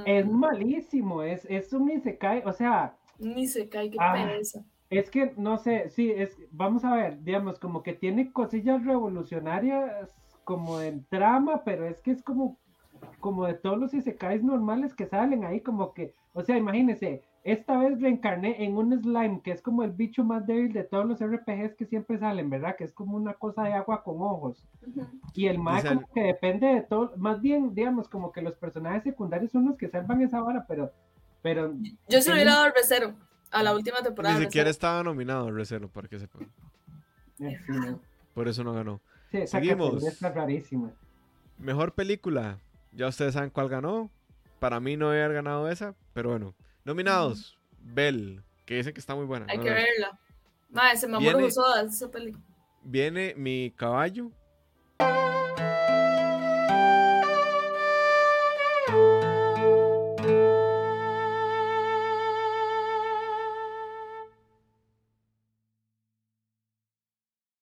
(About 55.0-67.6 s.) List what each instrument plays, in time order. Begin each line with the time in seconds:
Already playing: guzheng E3
55.01 pipa C4, erhu C5
55.57 guzheng E3, erhu E5
55.88 guzheng C4
56.17 guzheng E4
56.41 erhu E5
56.68 guzheng G3, erhu G5
57.22 erhu D5
57.75 erhu D5
58.58 erhu D5
58.87 guzheng A2, erhu A4
59.21 guzheng E3
59.56 guzheng A3
60.18 guzheng A2
60.23 guzheng E3
60.28 guzheng A3, erhu A4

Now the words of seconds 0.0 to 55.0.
Es malísimo, es, es un ni se cae, o sea. Ni se cae, qué ah, pereza. Es que, no sé, sí, es, vamos a ver, digamos, como que tiene cosillas revolucionarias como en trama, pero es que es como como de todos los isekais normales que salen ahí, como que, o sea, imagínense, esta vez reencarné en un slime que es como el bicho más débil de todos los RPGs que siempre salen, ¿verdad? Que es como una cosa de agua con ojos. Y el más como que depende de todo, más bien, digamos, como que los personajes secundarios son los que salvan esa hora, pero... pero Yo se lo hubiera dado al Recero, a la última temporada. Ni siquiera estaba nominado al Recero, para que sepan. Eh, Por eso no ganó. Seguimos. Mejor película. Ya ustedes saben cuál ganó. Para mí no haber ganado esa, pero bueno. Nominados: Bell, que dicen que está muy buena. Hay que verla. Madre, se me viene, esa película. Viene mi caballo.